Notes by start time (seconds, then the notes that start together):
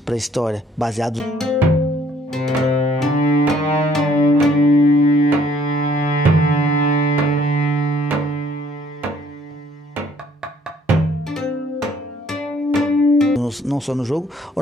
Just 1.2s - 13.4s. Already playing: A#3
1.40 C4
1.62 frame drum, darbuka dum
2.09 darbuka ka
2.30 C3 C4
2.48 A#3
2.55 C4, darbuka tek, frame drum
2.99 D3 D4, darbuka ka
3.47 D#3 D#4, darbuka tek, frame drum
3.95 D3 D4
4.33 D#3
4.40 D3 D4, darbuka tek, frame drum
5.32 darbuka tek, frame drum
5.81 darbuka ka
6.25 frame drum, darbuka dum
6.73 darbuka ka
7.18 darbuka tek, frame drum
7.66 darbuka ka
8.11 darbuka tek, frame drum
9.03 darbuka tek, frame drum
9.51 darbuka ka
9.96 darbuka tek, frame drum
10.19 darbuka ka
10.43 darbuka tek
10.66 darbuka ka
10.89 A#3, frame drum, darbuka dum
11.27 D4
11.36 C4
11.82 A#3, darbuka tek, frame drum
12.29 D4
12.74 D4, frame drum
13.21 C4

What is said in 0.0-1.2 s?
para a história, baseado